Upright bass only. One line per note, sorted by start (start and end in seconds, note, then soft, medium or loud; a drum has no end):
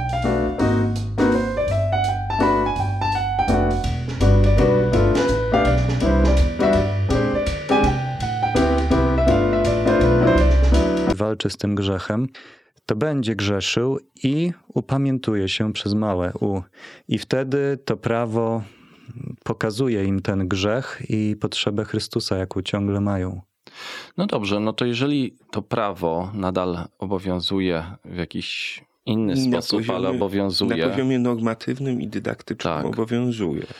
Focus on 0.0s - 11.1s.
0.00 0.42 B1 medium
0.47 muted upright bass stroke soft
0.60 1.64 G#1 medium
1.67 2.72 G1 medium
2.76 3.44 G1 medium
3.47 3.82 F1 medium
3.84 4.19 E1 medium
4.20 4.55 G1 medium
4.56 4.92 B1 medium
4.92 5.14 G1 medium
5.29 5.64 A1 medium
5.65 6.00 B1 medium
6.02 6.37 C2 medium
6.39 6.74 E2 medium
6.74 7.09 G2 loud
7.10 7.31 A#2 medium
7.32 muted upright bass stroke soft
7.47 7.82 D3 medium
7.83 8.18 C3 medium
8.19 8.54 A2 medium
8.55 8.90 D2 medium
8.91 9.26 C2 medium
9.28 9.63 G1 medium
9.64 9.99 A1 medium
10.00 10.34 B1 medium
10.35 10.71 C2 medium
10.72 11.07 D2 medium
11.09 11.13 E2 medium